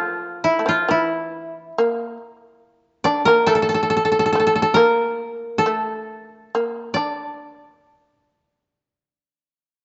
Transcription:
Already playing: shamisen F3, koto F4 A4
0.44 koto E4
0.59 shamisen A3
0.66 shamisen F3, koto F4
0.89 shamisen E3, koto E4
1.78 shamisen A#3
3.04 shamisen D4, koto D5
3.25 shamisen A#3, koto A#4
3.47 shamisen A3, koto A4
3.55 koto A4
3.62 koto A4
3.69 koto A4
3.74 koto A4
3.83 koto A4
3.90 koto A4
3.97 koto A4
4.05 koto A4
4.12 koto A4
4.19 koto A4
4.26 koto A4
4.33 shamisen A3, koto A4
4.40 koto A4
4.47 koto A4
4.56 koto A4
4.62 koto A4
4.74 shamisen A#3, koto A#4
5.58 koto A4
5.66 shamisen A3
6.55 shamisen A#3
6.94 shamisen D4, koto D5

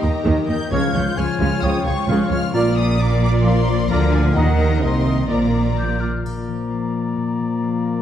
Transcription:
Already playing: harp D#3 G3 G4 A#4, viola section D#4, violin section G4 A#4, clarinet D#5
0.02 cello section D#2, double bass section D#2, viola section D#3, harp D#4, oboe D#5, flute G5, violin section A#5
0.25 cello section D#2, double bass section D#2, viola section D#3, harp G4, oboe D#5, flute G5
0.48 cello section D#2, double bass section D#2, viola section D#3, harp A#4, oboe D#5, flute G5, violin section G6
0.71 cello section C#2, double bass section C#2, harp C#3, viola section C#3 F4, trombone section C#3 F3, french horn section G#3 F4, violin section F4 C#5 G#6, trumpet C#5, oboe C#5, clarinet F5, flute F5
0.94 cello section C#2, double bass section C#2, harp F3, viola section G#3, oboe C#5, flute F5, violin section G6
1.17 cello section C#2, double bass section C#2, viola section F3, harp C#5, oboe C#5, flute F5, clarinet G#5, violin section F6
1.39 cello section C#2, double bass section C#2, viola section C#3, harp F4, oboe C#5, flute F5, violin section F6
1.61 cello section C#2, double bass section C#2, trombone section C#3 F3, viola section G#3, french horn section G#3, harp C#4, trumpet C#5, oboe C#5, flute F5, clarinet G5, violin section D#6
1.65 french horn section F4
1.84 cello section C#2, double bass section C#2, harp F3, viola section F3, oboe C#5, flute F5, violin section C#6
2.07 cello section C#2, double bass section C#2, viola section C#3, harp C#5, oboe C#5, clarinet F5, flute F5
2.30 cello section C#2, double bass section C#2, viola section G#3, harp F4, oboe C#5, flute F5, violin section F6
2.52 double bass section A#1, trombone section A#2 F3, harp A#2, cello section A#2, viola section A#3 F4, french horn section A#3 F4, violin section A#4 D5 F6, trumpet D5, clarinet D5, oboe D5, flute A#5
2.76 harp A#3, oboe D5, flute A#5, violin section D#6
2.99 viola section A#3 F4, violin section A#4 D5 D6, harp D5, oboe D5, flute A#5
3.22 harp F4, oboe D5, flute A#5, violin section D6
3.42 trombone section A#2 F3, harp F3, french horn section A#3 F4, trumpet D5, violin section C6
3.46 oboe D5, flute A#5
3.67 harp A#3, oboe D5, flute A#5
3.90 double bass section D2, cello section D3, viola section A#3 F4, violin section A#4 D5 A#5, harp D5, oboe D5, clarinet F5, flute A#5
4.14 harp F4, oboe D5, violin section G#5, flute A#5
4.34 double bass section D#2, trombone section A#2 D#3, cello section D#3, harp D#3, viola section A#3 D#4, french horn section A#3 A#4, violin section A#4 D#5 F#5, trumpet D#5, clarinet F#5, flute A#5
4.38 oboe D#5
4.60 harp D#4, oboe D#5, violin section A#5, flute A#5
4.83 double bass section C2, cello section C3, harp A#4, clarinet D#5, oboe D#5, flute A#5, violin section C6
5.08 oboe D#5, flute A#5
5.28 double bass section A#1, trombone section A#2 F3, cello section A#2, harp A#2, french horn section A#3 A#4, viola section A#3 F4, violin section A#4 D5 A#5, oboe D5, trumpet D5, clarinet D5
5.33 flute A#5
5.54 harp A#3, oboe D5, flute A#5
5.78 oboe D5, harp D5, flute G6
6.00 harp F4, oboe D5, flute F6
6.25 harp A#2, french horn section A#3, clarinet F4, oboe D5, flute A#5, triangle
6.48 harp F3
6.71 harp F4
6.94 harp A#4
7.16 harp A#2
7.39 harp F3
7.62 harp F4
7.85 harp A#4

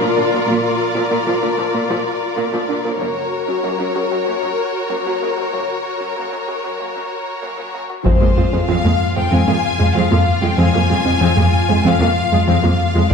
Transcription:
Already playing: viola section F4, violin section A#4 D5
0.00 cello section A#2, viola section F3, synth arpeggio sound D4
0.16 cello section A#2, viola section D3, synth arpeggio sound D4
0.32 cello section A#2, viola section F3, synth arpeggio sound A#4
0.48 double bass section A#1, cello section A#2, synth arpeggio sound A#3, viola section A#3
0.95 cello section A#2, viola section F3, synth arpeggio sound F4
1.11 cello section A#2, viola section A#3, synth arpeggio sound A#3
1.27 cello section A#2, viola section F3, synth arpeggio sound F4
1.42 cello section A#2, viola section D3, synth arpeggio sound A#4
1.59 cello section A#2, viola section F3, synth arpeggio sound A#4
1.74 cello section A#2, viola section A#3, synth arpeggio sound A#3
1.90 cello section A#2, viola section F3, synth arpeggio sound F4
2.37 cello section A#2, viola section A#3, synth arpeggio sound A#3
2.53 cello section A#2, viola section F3, synth arpeggio sound D4
2.69 cello section A#2, viola section D3, synth arpeggio sound D4
2.84 cello section A#2, viola section F3, synth arpeggio sound A#4
3.00 double bass section F#1, cello section F#2, synth arpeggio sound F#3, viola section A#3 F#4, violin section A#4 C#5
3.48 cello section F#2, viola section F#3, synth arpeggio sound C#4
3.64 cello section F#2, synth arpeggio sound F#3, viola section A#3
3.79 cello section F#2, viola section F#3, synth arpeggio sound C#4
3.95 cello section F#2, viola section C#3, synth arpeggio sound F#4
4.11 cello section F#2, viola section F#3, synth arpeggio sound F#4
4.26 cello section F#2, synth arpeggio sound F#3, viola section A#3
4.42 cello section F#2, viola section F#3, synth arpeggio sound C#4
4.90 cello section F#2, synth arpeggio sound F#3, viola section A#3
5.06 cello section F#2, viola section F#3, synth arpeggio sound A#3
5.22 cello section F#2, viola section C#3, synth arpeggio sound A#3
5.37 cello section F#2, viola section F#3, synth arpeggio sound F#4
5.53 double bass section F#1, cello section F#2, synth arpeggio sound F#3, viola section A#3
6.01 cello section F#2, viola section F#3, synth arpeggio sound C#4
6.16 cello section F#2, synth arpeggio sound F#3, viola section A#3
6.32 cello section F#2, viola section F#3, synth arpeggio sound C#4
6.48 cello section F#2, viola section C#3, synth arpeggio sound F#4
6.64 cello section F#2, viola section F#3, synth arpeggio sound F#4
6.79 cello section F#2, synth arpeggio sound F#3, viola section A#3
6.95 cello section F#2, viola section F#3, synth arpeggio sound C#4
7.43 cello section F#2, synth arpeggio sound F#3, viola section A#3
7.58 cello section F#2, viola section F#3, synth arpeggio sound A#3
7.74 cello section F#2, viola section C#3, synth arpeggio sound A#3
7.89 cello section F#2, viola section F#3, synth arpeggio sound F#4
8.05 cello section F2, synth arpeggio sound F3, viola section G#3 C4, violin section F4 C5 F5, taiko
8.21 cello section F2, viola section G#3 A#3, synth arpeggio sound F4
8.37 cello section F2, viola section G#3 C4, synth arpeggio sound F4
8.53 cello section F2, viola section G#3, synth arpeggio sound C4
8.69 cello section F2, synth arpeggio sound F3, viola section G#3 C4, violin section F5
8.85 cello section F2, viola section G#3 A#3, synth arpeggio sound G#3
9.16 cello section F2, viola section G#3, synth arpeggio sound C4, violin section G5
9.32 cello section F2, synth arpeggio sound F3, viola section G#3 C4, violin section G#5
9.48 cello section F2, viola section G#3 A#3, synth arpeggio sound C4
9.79 cello section F2, synth arpeggio sound G#3, viola section G#3
9.95 cello section F2, synth arpeggio sound F3, viola section G#3 C4, violin section F5
10.11 cello section F2, viola section G#3 A#3, synth arpeggio sound F4
10.42 cello section F2, viola section G#3, synth arpeggio sound F4, violin section G5
10.58 cello section F2, synth arpeggio sound F3, viola section G#3 C4, violin section G#5
10.74 cello section F2, viola section G#3 A#3, synth arpeggio sound F4
10.90 cello section F2, viola section G#3 C4, synth arpeggio sound F4
11.06 cello section F2, viola section G#3, synth arpeggio sound C4
11.21 cello section F2, synth arpeggio sound F3, viola section G#3 C4
11.37 cello section F2, synth arpeggio sound G#3, viola section G#3 A#3
11.69 cello section F2, viola section G#3, synth arpeggio sound C4
11.84 cello section F2, synth arpeggio sound F3, viola section G#3 C4, violin section F5
12.00 cello section F2, viola section G#3 A#3, synth arpeggio sound C4
12.32 cello section F2, viola section G#3, synth arpeggio sound G#3
12.48 cello section F2, synth arpeggio sound F3, viola section G#3 C4, violin section F5
12.64 cello section F2, viola section G#3 A#3, synth arpeggio sound F4
12.95 cello section F2, viola section G#3, synth arpeggio sound F4
13.11 synth arpeggio sound D3, violin section F4

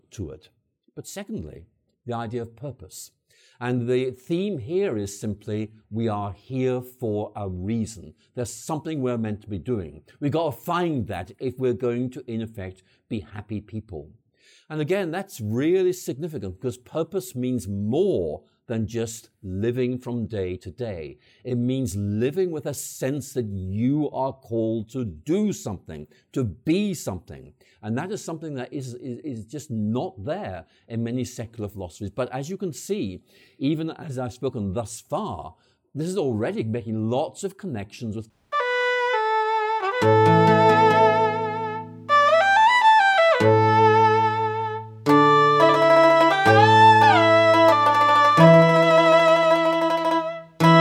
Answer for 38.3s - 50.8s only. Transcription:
38.53 erhu D5
38.60 erhu B4
39.14 erhu A4
39.82 erhu G4
39.93 erhu B4
40.02 guzheng A2, erhu A4
40.26 guzheng E3
40.47 guzheng A3
40.69 guzheng B3
40.90 guzheng E4
42.10 erhu D5
42.28 erhu E5
42.40 erhu G5
42.56 erhu A5
42.69 erhu B5
42.84 erhu A5
43.00 erhu G5
43.18 erhu E5
43.35 erhu B4
43.40 guzheng A2
43.45 erhu A4
45.06 guzheng D3, pipa D4, erhu D5
45.60 pipa E4, erhu E5
45.69 erhu D5
45.74 pipa E4, erhu E5
45.82 pipa E4
45.90 pipa E4
45.96 pipa E4
46.03 pipa E4
46.10 pipa E4
46.21 pipa E4
46.30 pipa G4, erhu G5
46.46 guzheng A2, pipa A4
46.50 erhu A5
47.01 pipa E4, erhu E5
47.54 pipa E4
47.68 pipa D4, erhu D5
47.86 pipa D4
47.91 pipa D4, erhu D5
48.01 pipa D4
48.09 pipa D4
48.15 pipa D4
48.24 pipa D4
48.37 guzheng E3, pipa E4
48.43 erhu E5
48.47 pipa E4
48.54 pipa E4
48.62 pipa E4
48.69 pipa E4
48.76 pipa E4
48.82 pipa E4
48.90 pipa E4
48.98 pipa E4
49.06 pipa E4
49.12 pipa E4
49.19 pipa E4
49.28 pipa E4
49.36 pipa E4
49.51 pipa E4
49.55 pipa E4
49.65 pipa E4
49.72 pipa E4
49.81 pipa E4
49.90 pipa E4
49.97 pipa E4
50.05 pipa E4
50.11 pipa E4
50.60 guzheng E3, pipa E4, erhu E5

